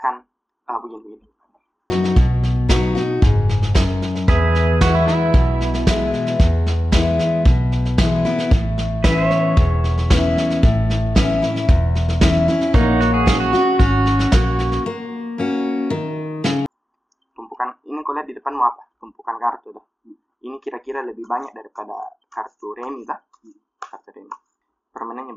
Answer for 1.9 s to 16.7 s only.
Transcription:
Already playing: F#2 B4 D#5
1.90 D#4 F#4, snare
2.04 snare
2.16 B1 B2, kick, snare
2.43 snare
2.69 F#3 B3 D#4 F#4, kick, snare, hi-hat pedal
2.95 D#4 F#4, snare
3.22 F#1 G#2, kick, snare
3.49 snare
3.62 snare
3.75 F#2, kick, snare, hi-hat pedal
4.02 snare
4.15 snare
4.28 E2 G#4 B4 E5, kick, snare
4.55 snare
4.81 E3 G#3 B3 E4 F#4, kick, snare, hi-hat pedal
4.95 E4
5.07 E4, snare
5.34 B1 B2, kick, snare
5.61 snare
5.74 snare
5.87 E3 G#3 B3 E4, kick, snare, hi-hat pedal
6.13 snare
6.27 snare
6.40 E2, kick, snare
6.66 snare
6.92 E3 G#3 B3 E4, kick, snare, hi-hat pedal
7.19 snare
7.45 B1 B2, kick, snare
7.72 snare
7.85 snare
7.98 E3 G#3 B3 E4, kick, snare, hi-hat pedal
8.25 B3 E4, snare
8.38 snare
8.51 A1 A2, kick, snare
8.78 snare
9.04 E3 B3 C#4 E4 B4 E5, kick, snare, hi-hat pedal
9.29 C#5, snare
9.57 E1 E2, kick, snare
9.84 snare
9.98 snare
10.10 E3 B3 C#4 E4, kick, snare, hi-hat pedal
10.37 snare
10.50 snare
10.63 A1 A2, kick, snare
10.90 snare
11.15 E3 B3 C#4 E4, kick, snare, hi-hat pedal
11.42 C#4 E4, snare
11.56 snare
11.69 E1 E2, kick, snare
11.95 snare
12.08 snare
12.21 E3 B3 C#4 E4, kick, snare, hi-hat pedal
12.48 C#4 E4, snare
12.61 snare
12.74 A#1 A#3 D#4 C#5 F#5, kick, snare
13.01 F#4, snare
13.14 G#4
13.26 A#3 C#4 F#4, kick, snare, hi-hat pedal
13.40 F#4
13.53 C#4 F#4, snare
13.79 G#1 C#4 F#4, kick, snare
14.06 snare
14.19 snare
14.32 A#1 A#3 C#4 F#4, kick, snare, hi-hat pedal
14.59 snare
14.72 snare
14.86 A#3
15.38 A#3 C#4 F#4
15.90 D#3
16.44 C#3, snare

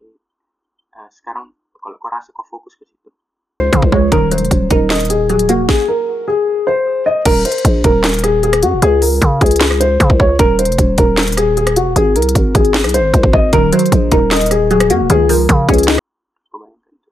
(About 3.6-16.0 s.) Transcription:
Already playing: C#2 F3 C#4 D#4 C5
3.73 C#3 F3, kick, closed hi-hat
3.82 C2, kick
3.92 C#2 G#3 C#5, kick
4.12 D#1 D#3 A#4, kick, closed hi-hat
4.31 F#3 C5, closed hi-hat, open hi-hat
4.38 F1, closed hi-hat
4.45 closed hi-hat
4.51 D#1, kick, closed hi-hat
4.70 D#1 D#4 A#4, kick, closed hi-hat
4.90 D#5, snare, clap, closed hi-hat
4.95 closed hi-hat
5.00 closed hi-hat
5.05 closed hi-hat
5.10 G#4, closed hi-hat
5.29 F#3 G#4, closed hi-hat
5.39 closed hi-hat
5.49 F1 A#3 F#4, closed hi-hat
5.59 D#1
5.69 G#4, kick, snare
5.88 A#4
6.28 G#4
6.67 C5
7.06 D#5
7.25 D#1 A#4, kick, closed hi-hat, crash
7.45 C5, closed hi-hat, open hi-hat
7.52 closed hi-hat
7.58 closed hi-hat
7.65 A#1, kick, closed hi-hat
7.84 D#1 A#4, kick, closed hi-hat
8.04 snare, clap, closed hi-hat
8.09 closed hi-hat
8.14 closed hi-hat
8.19 closed hi-hat
8.23 G#4, cross-stick, closed hi-hat
8.43 G#4, closed hi-hat
8.53 cross-stick, closed hi-hat
8.63 F#2 F#4, closed hi-hat
8.73 D#1
8.82 C#2 G#4, closed hi-hat
9.02 A#4, open hi-hat
9.22 C#3, kick, closed hi-hat
9.41 C#2 G#4, kick, closed hi-hat
9.46 closed hi-hat
9.51 closed hi-hat
9.56 closed hi-hat
9.61 snare, clap, closed hi-hat
9.71 cross-stick
9.80 C5, closed hi-hat
10.00 C#3, kick, closed hi-hat
10.10 C2, kick
10.20 C#2 C#5, kick
10.39 D#1 A#4, kick, closed hi-hat
10.59 C5, closed hi-hat, open hi-hat
10.65 F1, closed hi-hat
10.72 closed hi-hat
10.78 D#1, kick, closed hi-hat
10.98 D#1 A#4, kick, closed hi-hat
11.17 snare, clap, closed hi-hat
11.23 closed hi-hat
11.27 closed hi-hat
11.32 closed hi-hat
11.37 G#4, cross-stick, closed hi-hat
11.57 G#4, closed hi-hat
11.67 cross-stick, closed hi-hat
11.76 F1 F#4, closed hi-hat
11.86 D#1
11.96 G#1 G#4, closed hi-hat
12.16 C2 A#4, closed hi-hat, open hi-hat
12.22 closed hi-hat
12.29 closed hi-hat
12.35 G#1, kick, closed hi-hat
12.55 G#1 G#4, kick, closed hi-hat
12.65 closed hi-hat
12.74 snare, clap, closed hi-hat
12.79 closed hi-hat
12.84 C2, cross-stick, closed hi-hat
12.89 closed hi-hat
12.94 C5, closed hi-hat
12.99 G#1
13.14 C2, kick, closed hi-hat
13.23 G#1, kick
13.33 G#1 D#5, kick
13.53 D#1 D#3 A#4, kick, closed hi-hat
13.72 F#3 C5, closed hi-hat, open hi-hat
13.79 closed hi-hat
13.86 closed hi-hat
13.92 A#1, kick, closed hi-hat
14.11 D#1 D#4 A#4, kick, closed hi-hat
14.31 D#5, snare, clap, closed hi-hat
14.36 closed hi-hat
14.41 closed hi-hat
14.46 closed hi-hat
14.51 G#4, cross-stick, closed hi-hat
14.71 F#3 G#4, closed hi-hat
14.80 cross-stick, closed hi-hat
14.90 F#2 A#3 F#4, closed hi-hat
15.00 D#1
15.10 C#2 D#3 G#4, closed hi-hat
15.29 F3 A#4, open hi-hat
15.49 C#3, kick, closed hi-hat
15.69 C#2 C#4 G#4, kick, closed hi-hat
15.74 closed hi-hat
15.78 closed hi-hat
15.83 closed hi-hat
15.88 D#4, snare, clap

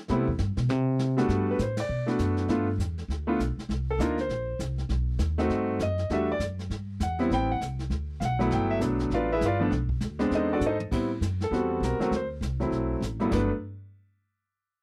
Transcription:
0.08 C3 G3 A3 B3 C4 E4, brush sweep, snare
0.28 E2
0.39 G2, snare
0.57 B2, snare
0.69 C3, brush sweep, snare
0.99 snare
1.17 G3 A3 B3 D4 F#4, snare
1.29 G2, brush sweep, snare
1.51 B4
1.59 A2 C5, snare, hi-hat pedal
1.77 D5, snare, ride
1.89 B2, brush sweep
2.06 A3 B3 D4 F#4, snare
2.19 F#2, snare, hi-hat pedal
2.37 snare
2.48 G2 A3 B3 D4 F4, brush sweep, snare
2.78 E2, snare, hi-hat pedal
2.98 snare
3.08 D2, brush sweep, snare
3.27 A3 B3 D4 F4
3.39 B1, snare, hi-hat pedal
3.57 muted upright bass stroke, snare
3.69 C2, brush sweep, snare
3.90 A4
3.99 D2 A#3 D4 D#4 F4 A#4, snare, hi-hat pedal
4.18 C5, snare
4.29 A#1, brush sweep, snare
4.59 C2, snare, hi-hat pedal
4.78 snare
4.89 B1, brush sweep, snare
5.19 D#2, snare, hi-hat pedal
5.38 A3 C4 D#4 F#4, snare
5.49 G2, brush sweep, snare
5.79 F#2 D#5, snare, hi-hat pedal
5.98 snare
6.10 E2 G3 A3 D4 F#4 E5, brush sweep, snare
6.32 D5
6.39 F#2, snare, hi-hat pedal
6.59 snare
6.70 G2, brush sweep, snare
7.00 E2 F#5, snare, hi-hat pedal
7.19 G3 B3 C4 E4, snare
7.30 A1 G3 B3 C4 E4 G5, brush sweep, snare
7.51 F#5
7.61 C2, snare, hi-hat pedal
7.79 snare
7.90 D2, brush sweep, snare
8.20 B1 F5, snare, hi-hat pedal
8.25 F#5
8.39 F#3 A3 B3 E4, snare
8.51 G1 G5, brush sweep, snare
8.70 E5
8.80 B1 F#3 A3 B3 D4, snare, hi-hat pedal
8.99 snare
9.10 A1 F5, brush sweep, snare
9.15 F4 B4 D5
9.32 E4 G#4 B4 E5
9.41 G1, snare, hi-hat pedal
9.45 F4 B4 D5 F5
9.59 F3 A3 B3 D4
9.71 B1, brush sweep, snare
9.89 kick
10.01 D2, snare, hi-hat pedal
10.19 G#3 B3 C4 D4, snare
10.31 E2, brush sweep, snare
10.35 D#4 A4 C5 D#5
10.53 D4 F#4 A4 D5
10.61 G#2, hi-hat pedal
10.66 D#4 A4 C5 D#5
10.80 mid tom
10.91 A2 G3 B3 C4 E4, brush sweep, kick, snare, crash
11.21 F#2, snare, hi-hat pedal
11.40 A4, snare
11.51 E2 G3 B3 C4 F#4, brush sweep, snare
11.80 B1 A#4, snare, hi-hat pedal
11.99 F#3 A3 C4 F#4, muted upright bass stroke, snare
12.11 D2, brush sweep, snare
12.16 C5
12.41 C2, snare, hi-hat pedal
12.60 F#3 A3 C4 E4, snare
12.71 B1, brush sweep, snare
13.01 A1, snare, hi-hat pedal
13.20 G2 F#3 A3 B3 E4, snare
13.31 G1 F#3 A3 B3 D4 B4, kick, snare, crash

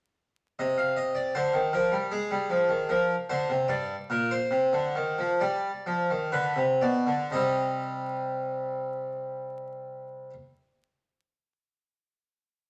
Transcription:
0.59 C3 D#5
0.78 F5
0.96 D#5
1.15 D5
1.35 D3 C5
1.53 D#3
1.73 F3 A#4
1.92 G3
2.11 G#3 G#4
2.31 G3
2.50 F3
2.69 D#3
2.89 F3 A#4
3.29 D3 C5
3.50 C3
3.68 G2 D5
4.10 A#2 A#4
4.31 C5
4.51 C3
4.73 D3
4.95 D#3
5.18 F3
5.40 G3 D5
5.86 F3
6.10 D#3
6.32 D3 B4
6.56 C3
6.81 B2 D5
7.07 D3
7.31 C3 G3 C4 D#5

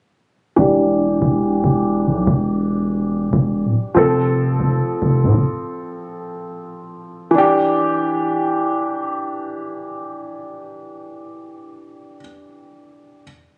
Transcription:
0.56 E1 E3 D4 G4
1.22 E1
1.64 E1
2.06 B1
2.27 E1
3.33 E1
3.65 D1
3.94 F1 F3 C4 A4
4.60 F1
5.02 F1
5.23 A2
5.34 F1
7.31 E3 D4
7.38 G4

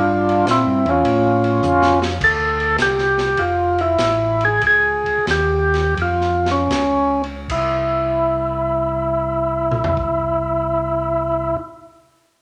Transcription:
Already playing: G2 D4 F4
0.29 ride
0.46 A#2, kick, snare, hi-hat pedal, ride
0.51 C4 E4
0.66 G2
0.86 E2 C#4, ride
0.90 F4
1.04 A2, kick, ride
1.44 ride
1.63 F2, hi-hat pedal, high tom
1.82 snare
2.02 snare
2.21 D2 A4, kick, crash
2.60 ride
2.78 C2 G4, kick, snare, hi-hat pedal, ride
2.98 snare
3.18 snare, ride
3.37 F1 F4, kick, ride
3.78 E4, ride
3.98 A1, kick, snare, hi-hat pedal, ride
4.41 ride
4.45 G#4
4.61 C#2, kick, ride
4.67 G#4
5.06 C#2, ride
5.27 D#2 G4, kick, snare, hi-hat pedal, ride
5.74 snare, ride
5.97 F2, kick, ride
6.02 F4
6.21 snare
6.46 snare, ride
6.51 C#4
6.70 C#2, kick, snare, hi-hat pedal, ride
7.24 ride
7.49 C2 E4, kick, crash
9.71 mid tom
9.84 floor tom
9.97 kick

